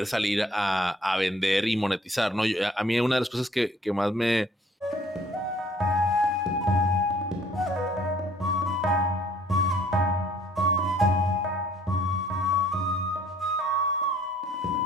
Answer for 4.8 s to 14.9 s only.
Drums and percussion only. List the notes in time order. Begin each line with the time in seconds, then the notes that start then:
4.93 tabla te
5.04 tabla te
5.16 tabla ke
5.26 tabla te
5.37 tabla tin
5.59 tabla na
5.80 tabla na, tabla ge
6.24 tabla te
6.35 tabla te
6.46 tabla ke
6.57 tabla te
6.67 tabla tin, tabla ge
7.10 tabla te
7.21 tabla te
7.31 tabla ke
7.43 tabla te
7.53 tabla tin, tabla ge
7.76 tabla na
7.97 tabla na, tabla ge
8.19 tabla te
8.40 tabla tin, tabla ge
8.62 tabla te
8.84 tabla na, tabla ge
9.50 tabla tin, tabla ge
9.72 tabla te
9.93 tabla na, tabla ge
10.57 tabla tin, tabla ge
10.79 tabla te
11.01 tabla tin, tabla ge
11.44 tabla na
11.87 tabla tin, tabla ge
12.30 tabla na, tabla ge
12.52 tabla te
12.73 tabla tin, tabla ge
13.16 tabla tin
13.59 tabla na
14.02 tabla tin
14.43 tabla te
14.54 tabla te
14.64 tabla ke
14.75 tabla te